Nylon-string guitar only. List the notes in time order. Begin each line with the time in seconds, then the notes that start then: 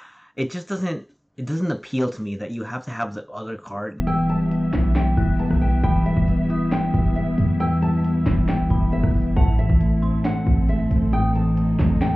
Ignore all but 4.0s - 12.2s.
4.07 G5
4.30 A5
4.96 G5
5.39 A5
5.61 G5
5.83 G5
6.06 E5
6.72 G5
7.16 E5
7.60 G5
7.82 A5
8.49 G5
8.93 E5
9.36 F#5
9.59 E5
10.25 F#5
10.69 E5
11.13 G5
11.35 A5
12.01 G5